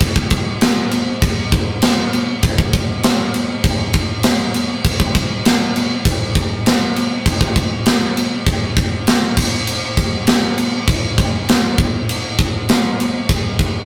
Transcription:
0.00 kick, crash
0.16 kick
0.30 kick, crash
0.61 snare, crash
0.91 crash
1.22 kick, crash
1.52 kick, crash
1.82 snare, crash
2.13 crash
2.43 kick, crash
2.58 kick
2.73 kick, crash
3.03 snare, crash
3.34 crash
3.64 kick, crash
3.93 kick, crash
4.23 snare, crash
4.54 crash
4.85 kick, crash
5.00 kick
5.15 kick, crash
5.45 snare, crash
5.76 crash
6.05 kick, crash
6.35 kick, crash
6.66 snare, crash
6.96 crash
7.26 kick, crash
7.41 kick
7.56 kick, crash
7.86 snare, crash
8.17 crash
8.47 kick, crash
8.77 kick, crash
9.07 snare, crash
9.37 kick, crash
9.67 crash
9.97 kick, crash
10.27 snare, crash
10.58 crash
10.88 kick, crash
11.18 kick, crash
11.49 snare, crash
11.78 kick, crash
12.09 crash
12.39 kick, crash
12.69 snare, crash
13.00 crash
13.29 kick, crash
13.59 kick, crash

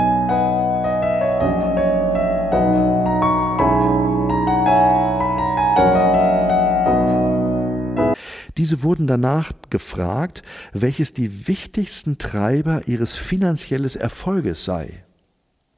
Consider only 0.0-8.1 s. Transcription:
Already playing: B1 F#3 B3 F#4 B4 D#5 G#5
0.29 B4 D#5 F#5
0.84 D#5
1.02 E5
1.21 C#5
1.40 A#1 F#3 C#4 F#4 D#5
1.77 C#5
2.15 E5
2.52 B1 F#3 D#4 F#4 B4 D#5 F#5
3.06 A#5
3.22 C#6
3.59 B1 G#3 C#4 E4 E5 G#5 B5
4.29 A#5
4.47 F#5
4.66 C#5 E5 G#5
5.20 B5
5.38 A#5
5.57 G#5
5.76 A#1 F#3 C#4 F#4 A#4 C#5 F#5
5.95 D#5
6.14 E5
6.50 F#5
6.86 B1 F#3 B3 F#4 B4 D#5
7.97 G#2 G#3 B3 E4 G#4 B4 E5

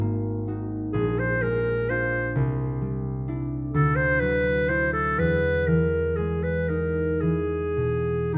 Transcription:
Already playing: G#1
0.01 A#3
0.48 D#4 F#4
0.93 A#1 G#4
1.19 C5
1.42 G#3 A#4
1.89 D4 F4 C5
2.36 C2
2.81 G3
3.28 D4 E4
3.73 D2 A4
3.96 C5
4.20 F#3 B4
4.69 D4 E4 C5
4.93 A4
5.18 E2 B4
5.67 E3 A#4
6.16 G#3 G#4
6.43 B4
6.68 D#4 A#4
7.21 E3 G#4
7.77 B2
8.34 D#2 D#4

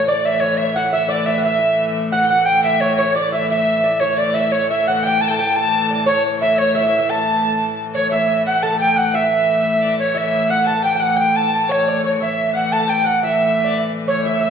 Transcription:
Already playing: A2 E3
0.07 D5
0.25 E5
0.40 C#5
0.57 E5
0.75 F#5
0.92 E5
1.08 D5
1.26 E5
1.38 F#5
1.43 E5
2.12 F#5
2.25 F#5 G5
2.30 F#5
2.45 G5
2.63 E5
2.81 C#5
2.96 C#5
3.15 D5
3.32 E5
3.49 E5
3.84 D5
4.00 A2 E3 C#5
4.17 D5
4.34 E5
4.52 C#5
4.70 E5
4.87 F#5
5.03 G5
5.21 A4 A5
5.28 A4 G5 A5
5.34 A5
5.38 G5
5.55 A4 A5
5.91 D4
6.06 C#5
6.41 E5
6.58 C#5
6.75 E5
6.86 E5
6.98 E5
7.09 A4 A5
7.94 C#5
8.11 A2 E3 E5
8.29 E5
8.45 F#5
8.63 A4 A5
8.78 G5
8.96 F#5
9.13 E5
9.81 D5
9.99 C#5
10.14 E5
10.49 F#5
10.66 A4 A5
10.79 G5 A5
10.84 G5
10.95 G5
10.99 F#5
11.16 G5
11.35 A5
11.53 A5
11.68 C#5
11.88 D5
12.04 C#5
12.20 A2 E3 E5
12.53 F#5
12.72 A4 A5
12.87 G5
13.04 F#5
13.23 E5
13.64 D5
14.08 C#5
14.25 E5
14.41 E5

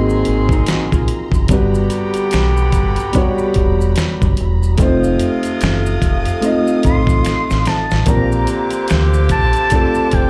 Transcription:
Already playing: G#1 D#3 F#3 A#3 C4 D#4 G#4 A#4 A#5 C6
0.10 maracas
0.25 G#1, closed hi-hat
0.49 C4 D#4, kick, maracas
0.66 D#4 F#4, finger snap, muted fingered electric bass stroke, snare, closed hi-hat, maracas
0.92 A#1 F4 G#4, kick, maracas
1.08 closed hi-hat
1.32 F#1, kick, maracas
1.48 G1 D3 G3 B3 D4 F#4 G4 B5, kick, closed hi-hat, maracas
1.53 B4
1.75 maracas
1.90 closed hi-hat, maracas
2.14 closed hi-hat, maracas
2.31 B1, finger snap, snare, closed hi-hat, maracas
2.57 maracas
2.72 G1, kick, closed hi-hat, maracas
2.96 closed hi-hat, maracas
3.12 G3 B3 D4 F#4, kick, closed hi-hat, maracas
3.17 C#5
3.38 maracas
3.54 E1, kick, closed hi-hat
3.81 maracas
3.96 finger snap, snare, closed hi-hat, maracas
4.22 F#1, kick, maracas
4.37 E1, closed hi-hat
4.63 maracas
4.77 F1 C3 A3 C4 D#4 F4 A4 F5 D#6, kick, closed hi-hat, maracas
4.82 C5
5.04 maracas
5.19 closed hi-hat, maracas
5.43 closed hi-hat, maracas
5.61 F#1, finger snap, snare, closed hi-hat, maracas
5.86 maracas
6.02 F1, kick, closed hi-hat, maracas
6.25 closed hi-hat, maracas
6.41 A3 C4 D#4 F4, closed hi-hat, maracas
6.46 D#5
6.67 maracas
6.83 A1 C6, kick, closed hi-hat, maracas
7.07 kick, maracas
7.25 finger snap, muted fingered electric bass stroke, snare, closed hi-hat, maracas
7.50 A1, snare, maracas
7.65 A5, snare, closed hi-hat, maracas
7.91 A1, snare, maracas
8.05 A#1 D3 A#3 C4 D4 F4 G4 C5 F5 A#5 D6, kick, closed hi-hat, maracas
8.10 A#4
8.32 maracas
8.47 closed hi-hat, maracas
8.70 closed hi-hat, maracas
8.88 finger snap, snare, closed hi-hat, maracas
8.92 D2
9.14 maracas
9.29 A#1 A5, kick, closed hi-hat, maracas
9.53 closed hi-hat, maracas
9.70 A3 C4 D4 F4, kick, closed hi-hat, maracas
9.75 A4
9.95 maracas
10.11 F1 G5, kick, closed hi-hat

